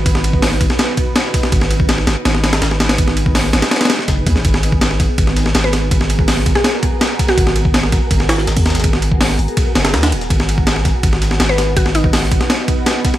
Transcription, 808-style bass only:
\new Staff \with { instrumentName = "808-style bass" } { \clef bass \time 4/4 \key b \major \tempo 4 = 164 gis,,4. gis,,16 r2 r16 | gis,,4. gis,,16 r16 gis,,4 gis,,4 | gis,,4. gis,,16 r4 r16 fis,,8 dis,16 gis,,16 | gis,,4. gis,,16 r16 gis,,4 gis,,4 |
gis,,4. gis,,16 r2 r16 | gis,,4. gis,,16 r16 gis,,4 gis,,4 | gis,,4. gis,,16 r8. fis,,8 dis,8 dis,,8 | gis,,4. gis,,16 r16 gis,,4 gis,,4 |
gis,,4. gis,,16 r2 r16 | }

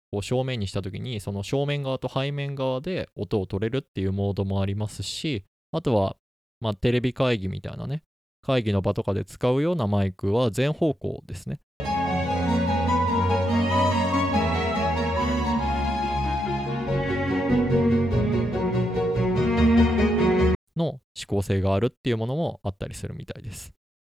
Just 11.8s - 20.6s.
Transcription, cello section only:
\new Staff \with { instrumentName = "Cello section" } { \time 3/4 \key fis \major \tempo 4 = 145 gis8 fis8 gis8 ais8 gis8 b8 | ais8 gis8 ais8 b8 ais8 cis'8 | gis8 fis8 gis8 ais8 \tuplet 3/2 { b4 ais8 } | gis2~ gis8 ais8 |
cis'4. b8 ais4 | \tuplet 3/2 { gis4~ gis16 gis16 } fis4 r8 fis8 | ais4. gis8 fis4 | }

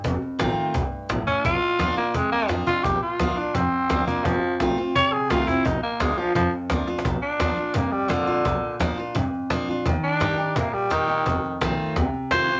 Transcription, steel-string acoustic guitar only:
\new Staff \with { instrumentName = "Steel-string acoustic guitar" } { \time 4/4 \key bes \major \tempo 4 = 171 << { r4 <ees a c' f'>4 r2 | r4 <f bes d' f'>8 <d' f'>8 r4 <f bes d' f'>8 <d' f'>8 | r4 <f bes d' f'>8 <d' f'>8 r4 <f bes d' f'>8 <d' f'>8 | r4 <ees a c' f'>8 <c' f'>8 r4 <ees a c' f'>8 <c' f'>8 |
r4 <f bes d' f'>8 <d' f'>8 r4 <f bes d' f'>8 <d' f'>8 | r4 <f bes d' f'>8 <d' f'>8 r4 <f bes d' f'>8 <d' f'>8 | r4 <f bes d' f'>8 <d' f'>8 r4 <f bes d' f'>8 <d' f'>8 | r4 <g bes ees' g'>8 <ees' g'>8 r4 <g bes ees' g'>8 <ees' g'>8 |
r4 <ees a c' f'>4 r4 <ees a c' f'>8 <c' f'>8 | } \\ { f,2 g,4 a,4 | bes,2 f,2 | bes,2 f,2 | f,2 c2 |
bes,2 f,2 | bes,2 f,2 | bes,2 f,2 | ees2 bes,2 |
f,2 c2 | } >> }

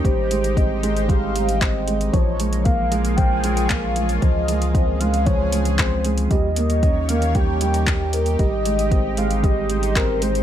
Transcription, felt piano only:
\new Staff \with { instrumentName = "Felt piano" } { \clef bass \time 4/4 \key aes \major \tempo 4 = 115 g8 aes8 c'8 aes8 g8 aes8 c'8 aes8 | f8 aes8 bes8 aes8 f8 aes8 bes8 aes8 | f8 aes8 c'8 aes8 f8 aes8 c'8 aes8 | g8 bes8 des'8 bes8 g8 g8 r8 bes'8 |
g8 aes8 c'8 aes8 g8 aes8 c'8 aes8 | }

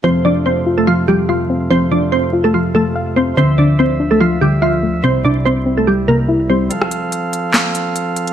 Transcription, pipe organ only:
\new Staff \with { instrumentName = "Pipe organ" } { \clef bass \time 4/4 \key f \major \tempo 4 = 144 <f, c a f'>1~ | <f, c a f'>1 | <d, d f e''>1 | <c, c g e'>1 |
<f c' a' f''>1 | }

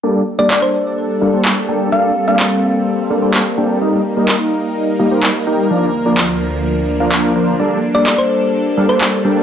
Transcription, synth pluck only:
\new Staff \with { instrumentName = "Synth pluck" } { \time 4/4 \key g \minor \tempo 4 = 127 r8. d''16 d''16 c''16 r2 r8 | f''8. f''8. r2 r8 | r1 | r1 |
r8. d''16 d''16 c''16 r4 r16 c''16 r4 | }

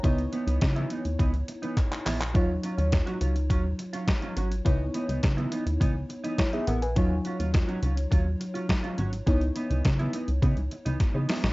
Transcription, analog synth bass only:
\new Staff \with { instrumentName = "Analog synth bass" } { \clef bass \time 4/4 \key des \dorian \tempo 4 = 104 des,8 r16 des,16 des8 r16 ees,16 des,8 r4 bes,,8 | ees,8 r16 ees,8 r16 des,8 ees,8 r4 aes,,8 | des,8 r16 des,16 des8 r16 ees,16 des,8 r4 bes,,8 | ees,8 r16 ees,8 r16 des,8 ees,8 r4 aes,,8 |
des,8 r16 des,16 des8 r16 des,16 des16 des,16 r16 des,16 r16 des16 r16 bes,,16 | }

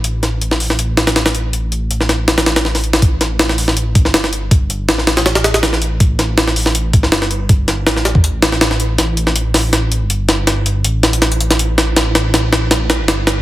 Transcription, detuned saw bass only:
\new Staff \with { instrumentName = "Detuned saw bass" } { \clef bass \time 4/4 \key g \mixolydian \tempo 4 = 161 a,,1~ | a,,1 | a,,2~ a,,8. g,,4~ g,,16~ | g,,4 a,,2. |
a,,2~ a,,8. g,,4~ g,,16~ | g,,4 a,,2. | a,,2~ a,,8. g,,4~ g,,16~ | g,,4 a,,2. |
a,,2~ a,,8. g,,4~ g,,16 | }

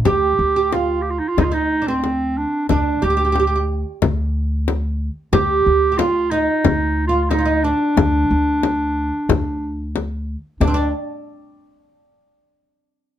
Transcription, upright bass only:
\new Staff \with { instrumentName = "Upright bass" } { \clef bass \time 4/4 \tempo 4 = 91 d,8 d,4. d,2 | d,8 d,4. d,2 | d,8 d,4. d,2 | d,8 d,4. d,2 |
d,8 r2. r8 | }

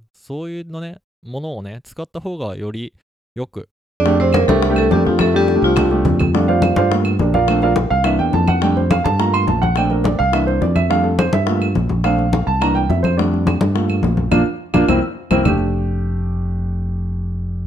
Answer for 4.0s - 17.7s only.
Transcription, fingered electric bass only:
\new Staff \with { instrumentName = "Fingered electric bass" } { \clef bass \time 4/4 \key f \major \tempo 4 = 210 f,4. c,4. f,4~ | f,4. c,4. f,4~ | f,4. g,4. bes,,4~ | bes,,4. c,4 e,8 f,4~ |
f,4. g,4. bes,,4~ | bes,,4. c,4. f,4~ | f,4. g,4. bes,,4~ | bes,,4. c,4. f,4~ |
f,4. g,4. bes,,4 | bes,,8 r4 bes,,8 c,8 r4 c,8 | f,,1~ | f,,1 | }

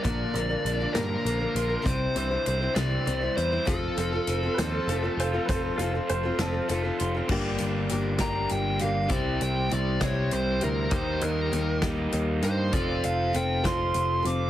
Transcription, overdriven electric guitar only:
\new Staff \with { instrumentName = "Overdriven electric guitar" } { \time 6/8 \key f \mixolydian \tempo 4. = 66 bes,8 d8 d'8 d8 bes8 f'8 | c8 e8 c'8 e8 g8 e'8 | f,8 f8 c'8 f8 a8 f'8 | f,8 f8 c'8 f8 a8 f'8 |
<g, d g bes d' g'>4. <g, d g bes d' g'>4. | <c g c' e' g'>4. <c g c' e' g'>4. | <ees g bes ees' g'>4. <ees g bes ees' g'>4. | <f c' f' a'>4. <f c' f' a'>4. | }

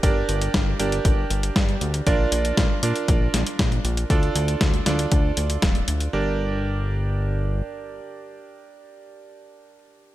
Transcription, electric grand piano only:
\new Staff \with { instrumentName = "Electric grand piano" } { \time 4/4 \key g \minor \tempo 4 = 118 <d' g' bes' d''>4. <d' g' bes' d''>2~ <d' g' bes' d''>8 | <d' f' bes' d''>4. <d' f' bes' d''>2~ <d' f' bes' d''>8 | <d' f' a' d''>4. <d' f' a' d''>2~ <d' f' a' d''>8 | <d' g' bes' d''>1~ |
<d' g' bes' d''>1 | }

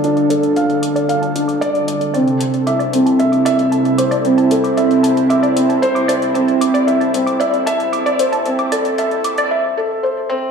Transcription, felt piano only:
\new Staff \with { instrumentName = "Felt piano" } { \time 4/4 \key a \phrygian \tempo 4 = 114 d'8 a'8 f''8 r8 f''8 d'8 d''8 d''8 | c'8 r8 e''8 c'8 e''8 e''8 r8 c''8 | c'8 a'8 e''8 r8 e''8 c'8 c''8 c''8 | c'8 r8 e''8 c'8 e''8 e''8 r8 c''8 |
c'8 a'8 e''8 r8 e''8 a'8 c''8 c'8 | }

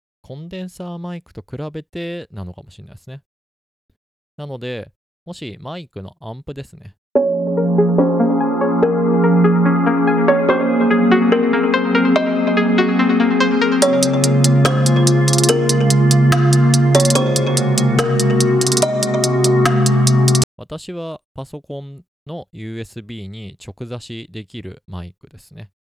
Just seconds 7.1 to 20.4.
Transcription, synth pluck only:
\new Staff \with { instrumentName = "Synth pluck" } { \time 4/4 \key bes \minor \tempo 4 = 144 aes''4 bes'8 aes'8 des'8 bes8 aes''8 des''8 | aes''4 bes'8 aes'8 des'8 bes8 aes''8 des''8 | c''4 aes'8 ges'8 c'8 bes8 c''8 bes'8 | c''4 aes'8 ges'8 c'8 bes8 c''8 bes'8 |
r1 | r1 | r1 | r1 | }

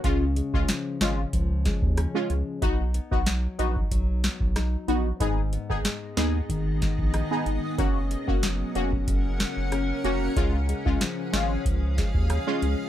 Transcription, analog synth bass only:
\new Staff \with { instrumentName = "Analog synth bass" } { \clef bass \time 4/4 \key cis \mixolydian \tempo 4 = 93 cis,8. cis,16 r8 gis,,8 cis,8. dis,8 r16 cis,16 r16 | b,,8. b,,8. ais,,8 b,,8. b,,8. ais,,8 | gis,,8. gis,,16 r8 dis,8 gis,,8. ais,,8 r16 gis,,16 r16 | fis,,8. fis,,8. eis,,8 fis,,8. fis,,8. eis,,8 |
cis,8. cis,16 r8 gis,,8 cis,8. dis,8 r16 cis,16 r16 | }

